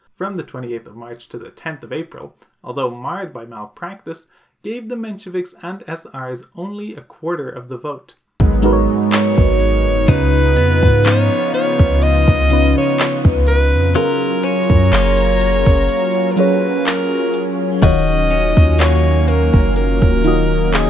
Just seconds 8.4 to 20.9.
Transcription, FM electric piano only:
8.62 G#3 D#4 F#4 A#4
8.66 B4
8.73 C#5
10.07 C#3 C#4 D#4 F4 B4
12.49 C#3 C#4 D#4 F4 B4
13.94 F#3 C#4 F4 G#4 A#4
16.36 F#3 C#4 F4 G#4 C#5
17.81 D#3 D#4 F4 F#4
17.85 C#5
20.23 D#3 D#4 F4 F#4 D#5

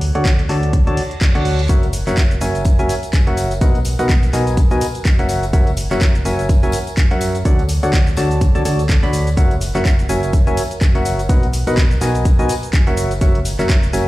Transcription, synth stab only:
0.15 F#4 A4 C#5 D5 F#5
0.49 F#4 A4 C#5 D5 A5
0.87 F#4 A4 C#5 D5 A5
1.35 F#4 A4 C#5 D5 F#5
1.69 F#4 A#4 C#5 E5 F#5
2.07 F#4 A#4 C#5 E5 F#5
2.41 F#4 A#4 C#5 E5 G#5
2.79 F#4 A#4 C#5 E5 G#5
3.27 F#4 A#4 C#5 E5 F#5
3.61 F#4 A#4 B4 D#5 F#5
3.99 F#4 A#4 B4 D#5 F#5
4.33 F#4 A#4 B4 D#5 G#5
4.71 F#4 A#4 B4 D#5 G#5
5.19 F#4 A#4 C#5 E5 F#5
5.53 F#4 A#4 C#5 E5 F#5
5.91 F#4 A#4 C#5 E5 F#5
6.25 F#4 A#4 C#5 E5 G#5
6.63 F#4 A#4 C#5 E5 G#5
7.11 F#4 A#4 C#5 E5 F#5
7.45 F#4 A4 C#5 D5 F#5
7.83 F#4 A4 C#5 D5 F#5
8.17 F#4 A4 C#5 D5 A5
8.55 F#4 A4 C#5 D5 A5
8.65 F#4 A4 C#5 D5 A5
9.03 F#4 A4 C#5 D5 B5
9.37 F#4 A#4 C#5 E5 F#5
9.75 F#4 A#4 C#5 E5 F#5
10.09 F#4 A#4 C#5 E5 G#5
10.47 F#4 A#4 C#5 E5 G#5
10.95 F#4 A#4 C#5 E5 F#5
11.29 F#4 A#4 B4 D#5 F#5
11.67 F#4 A#4 B4 D#5 F#5
12.01 F#4 A#4 B4 D#5 G#5
12.39 F#4 A#4 B4 D#5 G#5
12.87 F#4 A#4 C#5 E5 F#5
13.21 F#4 A#4 C#5 E5 F#5
13.59 F#4 A#4 C#5 E5 F#5
13.93 F#4 A#4 C#5 E5 G#5

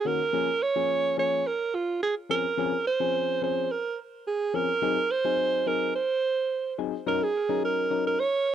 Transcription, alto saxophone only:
0.07 A#4
0.63 C#5
1.19 C#5
1.47 A#4
1.75 F4
2.03 G#4
2.31 A#4
2.87 C5
3.43 C5
3.71 A#4
4.27 G#4
4.55 A#4
5.11 C5
5.67 A#4
5.95 C5
7.08 A#4
7.23 G#4
7.65 A#4
8.07 A#4
8.20 C#5

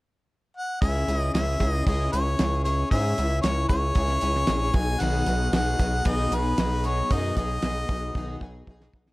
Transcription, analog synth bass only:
0.82 C#2
1.08 C#2
1.34 C#2
1.60 C#2
1.86 C#2
2.13 C#2
2.40 C#2
2.92 G#2
3.18 C#2
3.44 C#2
3.70 C#2
3.95 C#2
4.22 C#2
4.49 A#1
4.74 B1
5.01 B1
5.27 B1
5.53 B1
5.79 B1
6.05 B1
6.31 B1
6.58 B1
7.11 F#2
7.36 B1
7.63 B1
7.89 B1
8.15 B1
8.41 B1
8.67 B1
8.93 B1

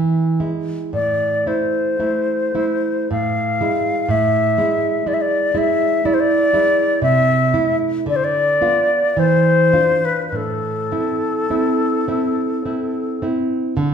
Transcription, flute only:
0.94 D5
1.48 C5
3.12 F5
4.11 E5
5.08 D5
5.14 E5
5.22 D5
5.58 E5
6.06 D5
6.14 C5
6.20 D5
7.03 E5
8.10 D5
8.16 C5
8.24 D5
9.19 C5
10.05 B4
10.28 B4
10.36 A4

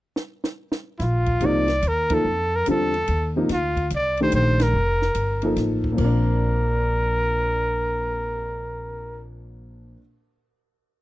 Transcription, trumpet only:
0.98 E4 F4
1.46 D5
1.88 A#4
2.14 A4
2.56 A#4
2.70 A4
3.53 F4
3.95 D5
4.23 C5
4.35 C5
4.62 A#4
6.00 A#4

